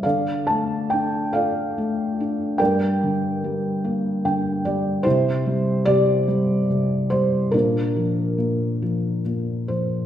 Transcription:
<<
  \new Staff \with { instrumentName = "Felt piano" } { \time 6/8 \key bes \lydian \tempo 4. = 48 << { f''8 a''8 g''8 f''4. | g''2~ g''8 r8 | c''4 d''4. c''8 | bes'2 r8 c''8 | } \\ { <a' d''>4. <a' d''>4. | <bes' d''>2~ <bes' d''>8 r8 | <e' g'>4 g'4. r8 | <d' f'>2 r4 | } >> }
  \new Staff \with { instrumentName = "Felt piano" } { \clef bass \time 6/8 \key bes \lydian d8 a8 d'8 f'8 a8 d'8 | g,8 d8 g8 bes8 <d g''>8 <g d''>8 | c8 g8 c8 g8 c8 g8 | bes,8 f8 bes,8 f8 bes,8 f8 | }
>>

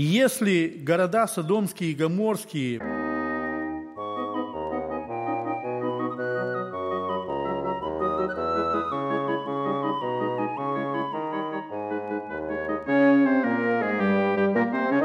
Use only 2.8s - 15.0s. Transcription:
<<
  \new Staff \with { instrumentName = "Flute" } { \time 6/8 \key gis \minor \tempo 4. = 108 gis''4. g''4 r8 | cis'''4 b''8 ais''8 fis''8 gis''8 | g''4 g''8 gis''8 b''8 cis'''16 dis'''16 | fis'''4 dis'''8 cis'''4 b''8 |
ais''4 ais''8 b''8 dis'''8 e'''16 fis'''16 | e'''4 dis'''8 cis'''4 b''8 | cis'''4 b''8 ais''4 gis''8 | cis'''4 b''8 ais''8 b''8 ais''8 |
gis''4. r4. | \key ees \mixolydian des''4 c''8 bes'4 aes'8 | g'4 g'8 bes'8 c''8 des''16 ees''16 | }
  \new Staff \with { instrumentName = "Oboe" } { \time 6/8 \key gis \minor dis'2~ dis'8 r8 | r8 dis''8 dis''8 r8 dis''8 dis''8 | r8 dis''8 dis''8 r8 dis''8 dis''8 | r8 dis''8 dis''8 r8 dis''8 dis''8 |
r8 e''8 e''8 r8 dis''8 dis''8 | r8 b'8 b'8 r8 cis''8 cis''8 | r8 dis''8 dis''8 r8 dis''8 dis''8 | r8 cis''8 cis''8 r8 cis''8 cis''8 |
r8 b'8 b'8 b'8 cis''8 dis''8 | \key ees \mixolydian des''4 c''8 bes'4 aes'8 | g'4 g'8 bes'8 c''8 des''16 r16 | }
  \new Staff \with { instrumentName = "Clarinet" } { \time 6/8 \key gis \minor b2~ b16 r8. | r8 dis'8 dis'8 r8 dis'8 dis'8 | r8 dis'8 dis'8 r8 dis'8 dis'8 | r8 fis'8 fis'8 r8 fis'8 fis'8 |
r8 fis'8 fis'8 r8 fis'8 fis'8 | r8 e'8 e'8 r8 e'8 e'8 | r8 dis'8 dis'8 r8 dis'8 dis'8 | r8 e'8 e'8 r8 dis'8 dis'8 |
r8 dis'8 dis'8 r8 dis'8 dis'8 | \key ees \mixolydian des'4 c'8 bes4 aes8 | g4 g8 bes8 c'8 des'16 ees'16 | }
  \new Staff \with { instrumentName = "French horn" } { \clef bass \time 6/8 \key gis \minor dis'4. dis'4 r8 | r8 b8 b8 r8 b8 b8 | r8 cis'8 cis'8 r8 b8 b8 | r8 fis8 fis8 r8 fis8 fis8 |
r8 fis8 fis8 r8 fis8 fis8 | r8 gis8 gis8 r8 gis8 gis8 | r8 g8 g8 r8 gis8 gis8 | r8 gis8 gis8 r8 g8 g8 |
r8 gis8 gis8 r8 gis8 gis8 | \key ees \mixolydian des'4 c'8 bes4 aes8 | g4 g8 bes8 c'8 des'16 r16 | }
  \new Staff \with { instrumentName = "Bassoon" } { \clef bass \time 6/8 \key gis \minor dis,2~ dis,8 r8 | gis,4. dis,4. | ais,4. b,4. | b,4. fis,4. |
cis,4. dis,4. | e,4. cis4. | cis4. b,4. | cis4. dis4. |
gis,4. dis,4. | \key ees \mixolydian des4 c8 bes,4 aes,8 | g,4 g,8 bes,8 c8 des16 ees16 | }
>>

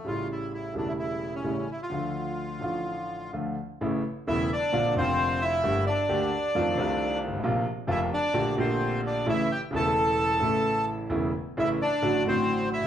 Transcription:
<<
  \new Staff \with { instrumentName = "Bandoneon" } { \time 4/4 \key a \phrygian \tempo 4 = 130 f'8 e'8 e'8 d'16 e'16 e'8. cis'8. e'16 f'16~ | f'2. r4 | r4 <e' e''>8 <d' d''>4 <c' c''>4 <e' e''>8~ | <e' e''>8 <d' d''>2. r8 |
r4 <e' e''>8 <d' d''>4 <c' c''>4 <d' d''>8 | <e' e''>8 <g' g''>8 <a' a''>2~ <a' a''>8 r8 | r4 <e' e''>8 <d' d''>4 <c' c''>4 <e' e''>8 | }
  \new Staff \with { instrumentName = "Grand piano" } { \clef bass \time 4/4 \key a \phrygian << { <a,, a, cis g a e'>4. <e,, e, cis g a e'>4. <a,, a, cis g a e'>8 r8 | <d, d f a f'>4. <a,, a, d f a f'>4. <d, d f a f'>8 r8 | <a,, a, cis e a e'>8 r8 <e,, e, cis e a e'>8 r8 <bes,, bes, d bes c' f'>8 <f,, f, d bes c' f'>4. | <g,, g, d a bes g'>8 r8 <d, d a bes g'>8 r8 <f, ees f a c' f'>8 <c, c ees a c' f'>4. |
<bes,, bes, c f bes f'>8 r8 <f,, f, c f bes f'>8 r8 <bes,, bes, d a bes g'>8 <bes,, bes, d a bes g'>4. | <a,, a, cis e a e'>8 r8 <e,, e, cis e a e'>4. <a,, a, cis e a e'>4. | <e,, e, cis e a e'>8 r8 <a,, a, cis e a e'>8 r8 <a,, a, d fis a fis'>8 <a,, a, d fis a fis'>4. | } \\ { r1 | r1 | r1 | r2. r8 r32 g,,32 gis,,32 a,,32 |
r1 | r1 | r2. r8 r32 g,,32 r16 | } >> }
>>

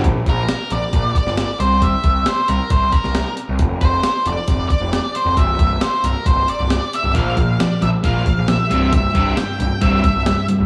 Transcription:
<<
  \new Staff \with { instrumentName = "Lead electric guitar" } { \time 4/4 \key c \mixolydian \tempo 4 = 135 r8 bes'4 d''4 d''4 c''8 | e''4 c''8 bes'8 c''8 bes'4 r8 | r8 c''4 d''4 d''4 c''8 | e''4 c''8 bes'8 c''8 d''4 e''8 |
f''4 d''8 e''8 f''4 e''4 | e''4 g''4 e''8 e''4 r8 | }
  \new Staff \with { instrumentName = "Overdriven electric guitar" } { \clef bass \time 4/4 \key c \mixolydian r1 | r1 | r1 | r1 |
<bes, f bes>8 <bes, f>8 <bes, f>8 <bes, f>8 <bes, f bes>8 <bes, f>8 <bes, f>8 <c, g, c>8 | <c, g,>8 <c, g, c>8 <c, g,>8 <c, g,>8 <c, g, c>8 <c, g,>8 <c, g,>8 <c, g,>8 | }
  \new Staff \with { instrumentName = "Picked electric bass" } { \clef bass \time 4/4 \key c \mixolydian bes,,8 bes,,8 r8 bes,,16 r16 bes,,8 r16 g,,8 r16 c,8~ | c,8 c,8 r8 c,16 r16 c,8 r16 c,8 r8 c,16 | f,,8 f,,8 r8 f,,16 r16 f,,8 r16 f,,8 r8 f,,16 | c,,8 c,,8 r8 c,,16 r16 c,,8 r16 c,,8 r8 c,,16 |
bes,,8 bes,,8 r8 bes,,16 r16 bes,,8 r16 bes,,8 r16 c,,8~ | c,,8 c,,8 r8 c,,16 r16 c,,8 r16 c,,8 r8 c,,16 | }
  \new DrumStaff \with { instrumentName = "Drums" } \drummode { \time 4/4 <hh bd>8 <hh bd>8 <hh sn>8 hh8 <hh bd>8 <hh bd>16 sn16 <hh sn>8 hh8 | <hh bd>8 <hh bd>8 <hh sn>8 hh8 <hh bd>8 <hh bd>16 sn16 <hh sn>8 hh8 | <hh bd>8 <hh bd>8 <hh sn>8 hh8 <hh bd>8 <hh bd>8 <hh sn>8 hh8 | <hh bd>8 <hh bd>8 <hh sn>8 hh8 <hh bd>8 hh8 <hh sn>8 hh8 |
<hh bd>8 <hh bd>8 <hh sn>8 hh8 <hh bd>8 <hh bd>8 <hh sn>8 hh8 | <hh bd>8 <hh bd>8 <hh sn>8 hh8 <hh bd>8 <hh bd>8 <hh sn>8 hh8 | }
>>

